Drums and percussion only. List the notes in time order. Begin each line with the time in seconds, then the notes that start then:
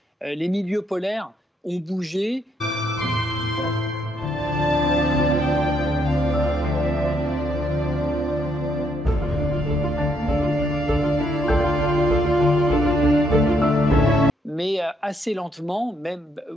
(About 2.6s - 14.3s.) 4.22 taiko
5.13 taiko
9.07 taiko
9.67 taiko
10.28 taiko
10.89 taiko
11.50 taiko
12.10 taiko
12.70 taiko
13.31 taiko
13.91 taiko